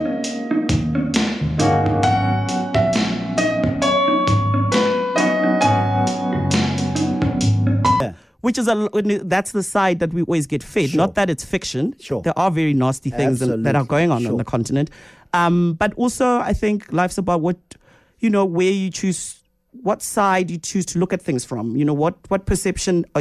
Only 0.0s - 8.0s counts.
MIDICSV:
0, 0, Header, 1, 8, 480
1, 0, Start_track
1, 0, Key_signature, 5, "minor"
1, 0, Tempo, 895522
1, 1090, Time_signature, 4, 2, 24, 8
1, 4290, End_track
2, 0, Start_track
2, 0, Title_t, "Grand piano"
2, 0, Program_c, 0, 0
2, 0, Note_on_c, 0, 75, 73
2, 829, Note_off_c, 0, 75, 0
2, 1092, Note_on_c, 0, 78, 90
2, 1470, Note_on_c, 0, 76, 87
2, 1483, Note_off_c, 0, 78, 0
2, 1810, Note_on_c, 0, 75, 79
2, 1819, Note_off_c, 0, 76, 0
2, 1864, Note_off_c, 0, 75, 0
2, 2046, Note_on_c, 0, 73, 76
2, 2528, Note_on_c, 0, 71, 79
2, 2542, Note_off_c, 0, 73, 0
2, 2764, Note_on_c, 0, 75, 74
2, 2776, Note_off_c, 0, 71, 0
2, 3006, Note_on_c, 0, 80, 92
2, 3014, Note_off_c, 0, 75, 0
2, 4205, Note_on_c, 0, 83, 89
2, 4290, Note_off_c, 0, 80, 0
2, 4290, Note_off_c, 0, 83, 0
2, 4290, End_track
3, 0, Start_track
3, 0, Title_t, "Clean electric guitar"
3, 0, Program_c, 1, 27
3, 29, Note_on_c, 1, 61, 57
3, 91, Note_off_c, 1, 61, 0
3, 273, Note_on_c, 1, 63, 72
3, 334, Note_off_c, 1, 63, 0
3, 510, Note_on_c, 1, 61, 78
3, 572, Note_off_c, 1, 61, 0
3, 853, Note_on_c, 1, 63, 70
3, 940, Note_off_c, 1, 63, 0
3, 995, Note_on_c, 1, 63, 72
3, 1055, Note_off_c, 1, 63, 0
3, 1093, Note_on_c, 1, 61, 75
3, 1180, Note_off_c, 1, 61, 0
3, 1474, Note_on_c, 1, 66, 73
3, 1535, Note_off_c, 1, 66, 0
3, 1813, Note_on_c, 1, 63, 64
3, 1900, Note_off_c, 1, 63, 0
3, 1948, Note_on_c, 1, 61, 63
3, 2011, Note_off_c, 1, 61, 0
3, 2186, Note_on_c, 1, 63, 64
3, 2249, Note_off_c, 1, 63, 0
3, 2433, Note_on_c, 1, 61, 71
3, 2494, Note_off_c, 1, 61, 0
3, 2773, Note_on_c, 1, 63, 65
3, 2860, Note_off_c, 1, 63, 0
3, 2913, Note_on_c, 1, 63, 67
3, 2974, Note_off_c, 1, 63, 0
3, 3013, Note_on_c, 1, 61, 82
3, 3100, Note_off_c, 1, 61, 0
3, 3391, Note_on_c, 1, 66, 71
3, 3453, Note_off_c, 1, 66, 0
3, 3727, Note_on_c, 1, 63, 61
3, 3816, Note_off_c, 1, 63, 0
3, 3872, Note_on_c, 1, 61, 64
3, 3933, Note_off_c, 1, 61, 0
3, 4110, Note_on_c, 1, 61, 64
3, 4172, Note_off_c, 1, 61, 0
3, 4290, End_track
4, 0, Start_track
4, 0, Title_t, "Tine electric piano"
4, 0, Program_c, 2, 4
4, 0, Control_c, 2, 64, 127
4, 0, Note_on_c, 2, 56, 68
4, 0, Note_on_c, 2, 58, 66
4, 0, Note_on_c, 2, 61, 61
4, 0, Note_on_c, 2, 66, 74
4, 847, Note_off_c, 2, 56, 0
4, 847, Note_on_c, 2, 56, 82
4, 855, Note_off_c, 2, 58, 0
4, 855, Note_on_c, 2, 58, 83
4, 863, Note_off_c, 2, 61, 0
4, 863, Note_on_c, 2, 61, 78
4, 871, Note_off_c, 2, 66, 0
4, 871, Note_on_c, 2, 66, 93
4, 1056, Note_off_c, 2, 56, 0
4, 1060, Note_off_c, 2, 58, 0
4, 1064, Note_off_c, 2, 61, 0
4, 1068, Note_off_c, 2, 66, 0
4, 1086, Note_on_c, 2, 54, 63
4, 1096, Note_on_c, 2, 59, 64
4, 1097, Control_c, 2, 64, 0
4, 1101, Note_on_c, 2, 61, 62
4, 1110, Note_on_c, 2, 66, 81
4, 1175, Control_c, 2, 64, 127
4, 1907, Note_off_c, 2, 54, 0
4, 1911, Note_off_c, 2, 59, 0
4, 1914, Note_off_c, 2, 61, 0
4, 1919, Note_off_c, 2, 66, 0
4, 2761, Note_on_c, 2, 54, 70
4, 2771, Note_on_c, 2, 59, 67
4, 2777, Note_on_c, 2, 61, 64
4, 2786, Note_on_c, 2, 66, 82
4, 2973, Note_off_c, 2, 54, 0
4, 2978, Note_off_c, 2, 59, 0
4, 2981, Note_off_c, 2, 61, 0
4, 2986, Note_off_c, 2, 66, 0
4, 3004, Note_on_c, 2, 54, 69
4, 3010, Note_on_c, 2, 59, 69
4, 3019, Note_on_c, 2, 61, 66
4, 3026, Note_on_c, 2, 66, 78
4, 3826, Note_off_c, 2, 54, 0
4, 3828, Note_off_c, 2, 59, 0
4, 3833, Note_off_c, 2, 61, 0
4, 3837, Note_off_c, 2, 66, 0
4, 4290, End_track
5, 0, Start_track
5, 0, Title_t, "Fingered electric bass"
5, 0, Program_c, 3, 33
5, 376, Note_on_c, 3, 39, 82
5, 568, Note_off_c, 3, 39, 0
5, 757, Note_on_c, 3, 39, 78
5, 834, Note_off_c, 3, 39, 0
5, 858, Note_on_c, 3, 31, 87
5, 1049, Note_off_c, 3, 31, 0
5, 1095, Note_on_c, 3, 32, 97
5, 1287, Note_off_c, 3, 32, 0
5, 1476, Note_on_c, 3, 34, 75
5, 1863, Note_off_c, 3, 34, 0
5, 2296, Note_on_c, 3, 32, 82
5, 2488, Note_off_c, 3, 32, 0
5, 3020, Note_on_c, 3, 32, 105
5, 3210, Note_off_c, 3, 32, 0
5, 3399, Note_on_c, 3, 30, 80
5, 3785, Note_off_c, 3, 30, 0
5, 3978, Note_on_c, 3, 32, 83
5, 4169, Note_off_c, 3, 32, 0
5, 4290, End_track
6, 0, Start_track
6, 0, Title_t, "Muted clean electric guitar strokes"
6, 371, Note_on_c, 9, 29, 42
6, 424, Note_off_c, 9, 29, 0
6, 612, Note_on_c, 9, 29, 43
6, 665, Note_off_c, 9, 29, 0
6, 1333, Note_on_c, 9, 29, 42
6, 1387, Note_off_c, 9, 29, 0
6, 1572, Note_on_c, 9, 29, 42
6, 1626, Note_off_c, 9, 29, 0
6, 2290, Note_on_c, 9, 29, 39
6, 2343, Note_off_c, 9, 29, 0
6, 2535, Note_on_c, 9, 29, 42
6, 2588, Note_off_c, 9, 29, 0
6, 3254, Note_on_c, 9, 29, 45
6, 3308, Note_off_c, 9, 29, 0
6, 3487, Note_on_c, 9, 29, 37
6, 3540, Note_off_c, 9, 29, 0
6, 4210, Note_on_c, 9, 29, 43
6, 4263, Note_off_c, 9, 29, 0
6, 4290, End_track
7, 0, Start_track
7, 0, Title_t, "Muted fingered electric bass strokes"
7, 4215, Note_on_c, 9, 29, 41
7, 4269, Note_off_c, 9, 29, 0
7, 4290, End_track
8, 0, Start_track
8, 0, Title_t, "Drums"
8, 129, Note_on_c, 9, 42, 55
8, 183, Note_off_c, 9, 42, 0
8, 371, Note_on_c, 9, 36, 79
8, 373, Note_on_c, 9, 42, 55
8, 425, Note_off_c, 9, 36, 0
8, 426, Note_off_c, 9, 42, 0
8, 610, Note_on_c, 9, 42, 65
8, 622, Note_on_c, 9, 38, 96
8, 664, Note_off_c, 9, 42, 0
8, 675, Note_off_c, 9, 38, 0
8, 855, Note_on_c, 9, 42, 61
8, 909, Note_off_c, 9, 42, 0
8, 999, Note_on_c, 9, 36, 70
8, 1052, Note_off_c, 9, 36, 0
8, 1089, Note_on_c, 9, 42, 66
8, 1090, Note_on_c, 9, 36, 102
8, 1143, Note_off_c, 9, 36, 0
8, 1143, Note_off_c, 9, 42, 0
8, 1333, Note_on_c, 9, 42, 64
8, 1386, Note_off_c, 9, 42, 0
8, 1472, Note_on_c, 9, 36, 77
8, 1525, Note_off_c, 9, 36, 0
8, 1570, Note_on_c, 9, 42, 74
8, 1585, Note_on_c, 9, 38, 110
8, 1624, Note_off_c, 9, 42, 0
8, 1638, Note_off_c, 9, 38, 0
8, 1811, Note_on_c, 9, 42, 55
8, 1865, Note_off_c, 9, 42, 0
8, 1949, Note_on_c, 9, 36, 66
8, 2003, Note_off_c, 9, 36, 0
8, 2049, Note_on_c, 9, 42, 55
8, 2102, Note_off_c, 9, 42, 0
8, 2292, Note_on_c, 9, 36, 83
8, 2293, Note_on_c, 9, 42, 51
8, 2345, Note_off_c, 9, 36, 0
8, 2347, Note_off_c, 9, 42, 0
8, 2531, Note_on_c, 9, 42, 64
8, 2542, Note_on_c, 9, 38, 96
8, 2584, Note_off_c, 9, 42, 0
8, 2595, Note_off_c, 9, 38, 0
8, 2776, Note_on_c, 9, 42, 59
8, 2830, Note_off_c, 9, 42, 0
8, 3011, Note_on_c, 9, 42, 61
8, 3065, Note_off_c, 9, 42, 0
8, 3254, Note_on_c, 9, 42, 64
8, 3307, Note_off_c, 9, 42, 0
8, 3490, Note_on_c, 9, 42, 75
8, 3505, Note_on_c, 9, 38, 104
8, 3544, Note_off_c, 9, 42, 0
8, 3558, Note_off_c, 9, 38, 0
8, 3634, Note_on_c, 9, 42, 46
8, 3687, Note_off_c, 9, 42, 0
8, 3731, Note_on_c, 9, 42, 50
8, 3785, Note_off_c, 9, 42, 0
8, 3869, Note_on_c, 9, 36, 81
8, 3923, Note_off_c, 9, 36, 0
8, 3970, Note_on_c, 9, 42, 62
8, 4024, Note_off_c, 9, 42, 0
8, 4211, Note_on_c, 9, 36, 86
8, 4213, Note_on_c, 9, 42, 54
8, 4265, Note_off_c, 9, 36, 0
8, 4267, Note_off_c, 9, 42, 0
8, 4290, End_track
0, 0, End_of_file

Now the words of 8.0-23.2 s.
Yeah. Which is a that's the side that we always get fed. Sure. Not that it's fiction. Sure. There are very nasty things that- that are going on Sure. on the continent. Um, but also I think life's about what you know where you choose what side you choose to look at things from you know what what perception are